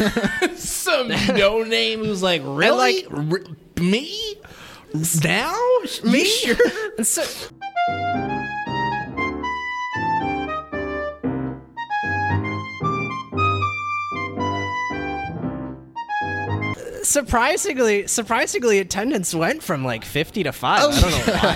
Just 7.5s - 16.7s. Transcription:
7.62 7.67 G5 medium
7.76 8.15 F5 medium
7.87 8.09 G1 medium
7.87 8.09 G2 medium
7.87 8.09 D#3 soft
7.87 8.09 A#3 soft
7.87 8.09 C4 soft
7.87 8.09 G4 soft
8.13 8.35 C2 medium
8.13 8.35 C3 medium
8.13 8.35 D#3 medium
8.13 8.35 G#3 medium
8.13 8.35 C4 medium
8.13 8.35 G4 medium
8.13 8.26 G5 medium
8.28 8.64 G#5 medium
8.66 8.88 C2 medium
8.66 8.88 C3 medium
8.66 8.88 D#3 medium
8.66 8.88 G#3 medium
8.66 8.88 C4 medium
8.66 8.88 G4 medium
8.66 8.92 A#5 medium
8.91 9.03 G#5 medium
9.00 9.05 B1 medium
9.06 9.11 C2 medium
9.12 9.18 C#2 medium
9.17 9.39 D2 medium
9.17 9.39 D3 medium
9.17 9.39 A3 medium
9.17 9.39 C4 medium
9.17 9.40 F#4 medium
9.17 9.29 C6 loud
9.43 9.97 B5 medium
9.93 10.17 A1 soft
9.93 10.17 A2 soft
9.93 10.17 D3 soft
9.93 10.17 A3 soft
9.93 10.17 C4 soft
9.93 10.17 F#4 soft
9.93 10.18 A5 medium
10.20 10.43 D2 medium
10.20 10.43 D3 medium
10.20 10.43 G3 medium
10.20 10.43 C4 medium
10.20 10.43 G4 medium
10.20 10.45 G5 medium
10.48 10.59 D#5 medium
10.72 10.94 D2 medium
10.72 10.94 D3 medium
10.72 10.94 G3 medium
10.72 10.94 C4 medium
10.72 10.95 G4 medium
10.72 11.09 D5 medium
11.23 11.46 C2 medium
11.23 11.46 C3 medium
11.23 11.46 D#3 medium
11.23 11.46 A#3 medium
11.23 11.46 C4 medium
11.23 11.46 G4 medium
11.77 11.83 A#5 medium
11.90 12.30 G#5 medium
12.03 12.25 G1 medium
12.03 12.25 G2 medium
12.03 12.24 D#3 soft
12.03 12.25 A#3 soft
12.03 12.25 C4 soft
12.03 12.25 G4 medium
12.29 12.51 G#1 medium
12.29 12.51 G#2 medium
12.29 12.51 D#3 medium
12.29 12.50 G#3 medium
12.29 12.51 C4 medium
12.29 12.51 G4 medium
12.29 12.36 A#5 medium
12.44 12.79 C6 medium
12.80 13.02 D#1 medium
12.80 13.02 D#2 medium
12.80 13.02 D#3 medium
12.80 13.02 G#3 medium
12.80 13.02 C4 medium
12.80 13.02 G4 medium
12.80 13.06 D6 medium
13.10 13.21 C6 medium
13.32 13.54 G1 medium
13.32 13.54 G2 medium
13.32 13.54 D#3 medium
13.32 13.55 G3 medium
13.32 13.55 C4 medium
13.32 13.55 G4 medium
13.37 13.62 D#6 loud
13.62 14.14 D6 medium
14.11 14.33 G1 soft
14.11 14.33 G2 soft
14.11 14.33 D#3 soft
14.11 14.33 G3 soft
14.11 14.33 C4 soft
14.11 14.34 G4 soft
14.16 14.26 C6 medium
14.36 14.59 G1 medium
14.36 14.59 G2 medium
14.36 14.59 D3 medium
14.36 14.59 G3 medium
14.36 14.59 B3 medium
14.36 14.59 F4 medium
14.36 14.93 B5 medium
14.90 15.12 D2 medium
14.90 15.12 D3 medium
14.90 15.12 G3 medium
14.90 15.12 B3 medium
14.90 15.12 F4 medium
14.90 15.28 G5 medium
15.23 15.29 A1 soft
15.29 15.36 A#1 medium
15.35 15.42 B1 medium
15.42 15.64 C2 medium
15.42 15.64 C3 medium
15.42 15.64 D#3 medium
15.42 15.64 G3 medium
15.42 15.65 C4 medium
15.42 15.64 G4 medium
15.96 16.02 A#5 medium
16.09 16.45 G#5 medium
16.21 16.43 G1 soft
16.21 16.43 G2 soft
16.21 16.43 D#3 soft
16.21 16.43 G3 soft
16.21 16.43 C4 soft
16.21 16.43 G4 soft
16.47 16.69 G#1 medium
16.47 16.69 G#2 medium
16.47 16.69 D#3 medium
16.47 16.69 A#3 medium
16.47 16.69 C4 medium
16.47 16.69 G#4 medium
16.47 16.54 A#5 medium
16.62 16.74 C6 medium

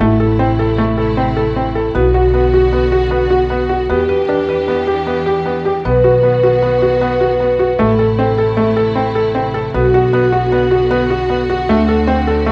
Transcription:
0.00 1.91 A1 medium
0.00 1.93 C3 medium
0.00 1.93 A3 medium
0.00 0.11 A3 medium
0.00 1.93 E4 medium
0.00 2.01 E4 medium
0.00 0.15 F#5 medium
0.00 0.28 A5 soft
0.20 0.30 A4 medium
0.39 0.49 C4 medium
0.59 0.69 A4 medium
0.78 0.88 A3 medium
0.98 1.08 A4 medium
1.17 1.27 C4 medium
1.36 1.47 A4 medium
1.56 1.66 C4 medium
1.75 1.85 A4 medium
1.95 3.86 B1 medium
1.95 3.89 D3 medium
1.95 2.05 B3 medium
1.95 3.89 B3 medium
1.95 3.96 F#4 loud
1.95 3.89 F#4 medium
2.14 2.24 F#4 medium
2.34 2.44 B3 medium
2.54 2.64 F#4 medium
2.73 2.83 B3 medium
2.92 3.02 F#4 medium
3.11 3.21 B3 medium
3.30 3.41 F#4 medium
3.50 3.60 B3 medium
3.69 3.80 F#4 medium
3.90 5.81 E2 medium
3.90 5.83 E3 medium
3.90 4.00 B3 medium
3.90 5.84 D4 medium
3.90 5.62 G4 loud
3.90 5.84 G4 medium
4.09 4.19 B4 medium
4.29 4.39 D4 medium
4.29 4.93 B4 medium
4.49 4.59 B4 medium
4.68 4.78 B3 medium
4.87 4.97 G4 medium
5.06 5.17 B3 medium
5.26 5.36 G4 medium
5.45 5.56 B3 medium
5.65 5.75 G4 medium
5.85 7.76 B1 medium
5.85 7.78 D#3 medium
5.85 5.95 B3 medium
5.85 7.78 B3 medium
5.85 7.78 F#4 medium
5.85 7.76 B4 loud
6.04 6.14 F#4 medium
6.23 6.33 B3 medium
6.43 6.54 F#4 medium
6.62 6.73 B3 medium
6.82 6.92 F#4 medium
7.01 7.12 B3 medium
7.21 7.31 F#4 medium
7.40 7.50 B3 medium
7.59 7.70 F#4 medium
7.79 9.71 A1 medium
7.79 9.73 C3 medium
7.79 7.89 A3 medium
7.79 9.73 A3 medium
7.79 9.73 E4 medium
7.79 9.80 A4 loud
7.99 8.09 A4 medium
8.19 8.29 C4 medium
8.38 8.48 A4 medium
8.57 8.67 A3 medium
8.77 8.87 A4 medium
8.96 9.06 C4 medium
9.15 9.26 A4 medium
9.35 9.45 C4 medium
9.54 9.64 A4 medium
9.74 11.65 B1 medium
9.74 11.67 D3 medium
9.74 11.67 B3 medium
9.74 9.84 B3 medium
9.74 12.52 F#4 medium
9.74 11.65 F#4 medium
9.94 10.04 F#4 medium
10.13 10.23 B3 medium
10.32 10.43 F#4 medium
10.52 10.62 B3 medium
10.71 10.81 F#4 medium
10.90 11.01 B3 medium
11.10 11.20 F#4 medium
11.30 11.40 B3 medium
11.49 11.59 F#4 medium
11.69 12.52 D2 medium
11.69 12.52 D3 medium
11.69 11.79 A3 medium
11.69 12.52 C4 medium
11.69 12.52 D4 medium
11.88 11.98 A4 medium
12.07 12.17 C4 medium
12.27 12.37 A4 medium
12.46 12.52 A3 medium

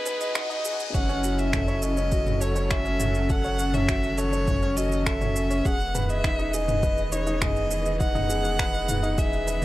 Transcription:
0.00 0.92 E1 medium
0.00 0.90 E3 medium
0.00 0.90 B3 medium
0.00 0.35 D#4 loud
0.00 0.65 G#4 medium
0.00 0.90 G#4 medium
0.00 0.06 B4 medium
0.00 0.35 B4 loud
0.00 0.20 D#5 medium
0.00 riser medium
0.00 swell medium
0.06 0.20 B4 medium
0.06 shaker medium
0.20 0.35 D#5 medium
0.20 shaker soft
0.35 0.48 D#4 medium
0.35 0.96 D#5 medium
0.35 finger snap medium
0.35 kick loud
0.35 shaker soft
0.50 0.64 D#4 loud
0.50 shaker soft
0.65 0.73 G#4 medium
0.65 shaker medium
0.80 shaker soft
0.94 5.62 F#1 medium
0.94 5.61 F#3 medium
0.94 1.08 C#4 medium
0.94 5.61 C#4 medium
0.94 3.27 E4 medium
0.94 5.61 A4 medium
0.94 1.32 F#5 medium
0.94 kick loud
0.94 shaker soft
1.09 1.23 C#4 loud
1.09 shaker soft
1.24 1.32 F#4 medium
1.24 shaker medium
1.32 1.40 F#5 medium
1.39 1.84 E5 medium
1.39 shaker soft
1.53 1.67 A4 medium
1.53 finger snap medium
1.53 kick medium
1.53 mid tom medium
1.53 shaker soft
1.68 1.82 C#5 medium
1.68 shaker soft
1.82 1.96 C#4 medium
1.82 2.43 D#5 loud
1.82 shaker medium
1.97 2.11 C#4 medium
1.97 shaker soft
2.12 2.20 F#4 medium
2.12 kick loud
2.12 shaker soft
2.27 mid tom medium
2.27 shaker soft
2.41 2.55 A4 medium
2.41 2.72 C#5 medium
2.41 shaker medium
2.56 2.70 C#5 medium
2.56 shaker soft
2.70 2.83 C#4 medium
2.70 3.32 E5 loud
2.70 finger snap loud
2.70 kick loud
2.70 shaker soft
2.85 2.99 C#4 loud
2.85 shaker soft
3.00 3.08 F#4 medium
3.00 mid tom medium
3.00 shaker medium
3.15 shaker soft
3.30 5.63 D#3 medium
3.30 3.44 A4 medium
3.30 3.76 F#5 loud
3.30 kick loud
3.30 shaker soft
3.44 3.58 C#5 medium
3.44 shaker soft
3.59 3.72 C#4 medium
3.59 shaker medium
3.74 3.88 C#4 loud
3.74 4.20 E5 loud
3.74 mid tom medium
3.74 shaker soft
3.88 3.97 F#4 medium
3.88 finger snap medium
3.88 kick loud
3.88 shaker soft
4.03 shaker soft
4.18 4.32 A4 medium
4.18 4.78 C#5 loud
4.18 shaker medium
4.33 4.47 C#5 medium
4.33 shaker soft
4.48 4.61 C#4 medium
4.48 kick loud
4.48 mid tom medium
4.48 shaker soft
4.62 4.76 C#4 loud
4.62 shaker soft
4.77 4.85 F#4 medium
4.77 5.08 D#5 medium
4.77 shaker medium
4.92 shaker soft
5.06 5.20 A4 medium
5.06 5.67 E5 medium
5.06 finger snap medium
5.06 kick loud
5.06 shaker soft
5.21 5.35 C#5 medium
5.21 mid tom medium
5.21 shaker soft
5.36 5.49 C#4 medium
5.36 shaker medium
5.50 5.64 C#4 medium
5.50 shaker soft
5.65 9.64 E1 medium
5.65 9.64 D#3 medium
5.65 9.64 E3 medium
5.65 9.64 B3 medium
5.65 5.74 G#4 medium
5.65 9.64 G#4 medium
5.65 6.02 F#5 loud
5.65 kick loud
5.65 shaker soft
5.80 shaker soft
5.95 6.09 B4 medium
5.95 mid tom medium
5.95 shaker medium
6.02 6.11 F#5 medium
6.09 6.23 D#5 medium
6.09 6.55 E5 loud
6.09 shaker soft
6.24 6.37 D#4 medium
6.24 finger snap medium
6.24 kick loud
6.24 shaker soft
6.39 6.53 D#4 loud
6.39 shaker soft
6.54 6.62 G#4 medium
6.54 7.14 D#5 medium
6.54 shaker medium
6.68 mid tom medium
6.68 shaker soft
6.83 6.97 B4 medium
6.83 kick loud
6.83 shaker soft
6.98 7.11 D#5 medium
6.98 shaker soft
7.12 7.25 D#4 medium
7.12 7.43 C#5 medium
7.12 shaker medium
7.27 7.41 D#4 loud
7.27 shaker soft
7.41 7.50 G#4 medium
7.41 8.00 D#5 loud
7.41 finger snap medium
7.41 kick loud
7.41 mid tom medium
7.41 shaker soft
7.56 shaker soft
7.71 7.85 B4 medium
7.71 shaker medium
7.86 8.00 D#5 medium
7.86 shaker soft
8.00 8.14 D#4 medium
8.00 9.20 F#5 loud
8.00 kick loud
8.00 shaker soft
8.15 8.29 D#4 loud
8.15 mid tom medium
8.15 shaker soft
8.29 8.38 G#4 medium
8.29 shaker medium
8.45 shaker soft
8.59 8.73 B4 medium
8.59 finger snap medium
8.59 kick loud
8.59 shaker soft
8.74 8.88 D#5 medium
8.74 shaker soft
8.88 9.02 D#4 medium
8.88 mid tom medium
8.88 shaker medium
9.03 9.17 D#4 loud
9.03 shaker soft
9.18 9.26 G#4 medium
9.18 9.64 E5 medium
9.18 kick loud
9.18 shaker soft
9.33 shaker soft
9.47 9.61 B4 medium
9.47 shaker medium

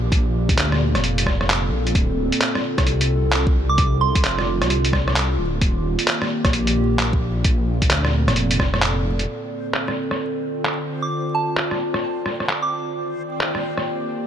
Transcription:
0.00 0.11 A#1 medium
0.00 0.12 D#3 medium
0.00 1.95 A#3 medium
0.00 0.80 F4 medium
0.00 0.87 G4 medium
0.00 5.61 D5 medium
0.12 0.56 A#1 medium
0.12 1.95 A#2 medium
0.12 kick loud
0.12 closed hi-hat medium
0.49 6.36 C4 medium
0.49 kick loud
0.49 closed hi-hat medium
0.57 0.96 D2 medium
0.57 clap loud
0.57 closed hi-hat medium
0.72 cross-stick soft
0.95 1.71 F1 medium
0.95 6.36 A4 medium
0.95 cross-stick medium
0.95 closed hi-hat soft
1.04 closed hi-hat medium
1.18 closed hi-hat medium
1.26 kick medium
1.26 cross-stick soft
1.41 cross-stick soft
1.50 clap loud
1.50 closed hi-hat medium
1.71 1.93 A#1 medium
1.87 closed hi-hat soft
1.95 2.30 D1 medium
1.95 5.62 D3 medium
1.95 kick loud
1.95 closed hi-hat medium
2.14 8.19 F4 medium
2.32 closed hi-hat medium
2.41 clap loud
2.41 closed hi-hat soft
2.55 cross-stick soft
2.78 4.23 C2 medium
2.78 kick loud
2.78 cross-stick medium
2.78 closed hi-hat soft
2.87 closed hi-hat soft
3.01 closed hi-hat soft
3.32 clap loud
3.32 closed hi-hat medium
3.47 kick loud
3.69 3.93 D6 medium
3.78 kick loud
3.78 closed hi-hat soft
4.01 4.38 C6 medium
4.15 kick loud
4.15 closed hi-hat medium
4.24 4.63 F1 medium
4.24 clap loud
4.24 closed hi-hat medium
4.39 cross-stick medium
4.62 5.38 C2 medium
4.62 cross-stick medium
4.62 closed hi-hat soft
4.70 closed hi-hat medium
4.85 closed hi-hat medium
4.93 kick medium
4.93 cross-stick medium
5.08 cross-stick medium
5.16 clap loud
5.16 closed hi-hat medium
5.39 5.60 D1 medium
5.61 5.97 D#1 loud
5.61 7.45 D#3 medium
5.61 kick loud
5.61 closed hi-hat soft
5.69 9.28 A#3 medium
5.96 8.19 G4 medium
5.96 closed hi-hat medium
6.07 clap loud
6.07 closed hi-hat medium
6.22 14.26 D5 medium
6.22 cross-stick medium
6.44 7.43 A#1 medium
6.44 kick loud
6.44 cross-stick medium
6.44 closed hi-hat soft
6.53 closed hi-hat medium
6.67 closed hi-hat medium
6.99 clap loud
6.99 closed hi-hat medium
7.13 kick loud
7.44 7.89 A#1 medium
7.44 9.28 A#2 medium
7.44 kick loud
7.44 closed hi-hat medium
7.61 13.69 C4 medium
7.82 kick loud
7.82 closed hi-hat medium
7.90 8.29 D2 medium
7.90 13.69 A4 medium
7.90 clap loud
7.90 closed hi-hat medium
8.05 cross-stick medium
8.27 9.04 F1 medium
8.27 cross-stick medium
8.27 closed hi-hat soft
8.36 closed hi-hat medium
8.51 closed hi-hat medium
8.59 kick medium
8.59 cross-stick medium
8.74 cross-stick medium
8.82 clap loud
8.82 closed hi-hat medium
9.04 9.26 F1 loud
9.19 closed hi-hat soft
9.27 12.95 D3 medium
9.27 14.26 C4 medium
9.27 14.26 C5 medium
9.48 14.26 F4 medium
9.74 clap medium
9.88 cross-stick soft
10.11 cross-stick medium
10.65 clap loud
11.02 11.26 D6 medium
11.35 11.59 A5 medium
11.57 clap medium
11.71 cross-stick soft
11.94 cross-stick medium
12.26 cross-stick soft
12.40 cross-stick soft
12.49 clap loud
12.62 12.94 D6 medium
12.95 14.26 D#3 medium
13.16 14.26 A#3 medium
13.41 14.26 G4 medium
13.41 clap loud
13.55 cross-stick soft
13.77 cross-stick medium

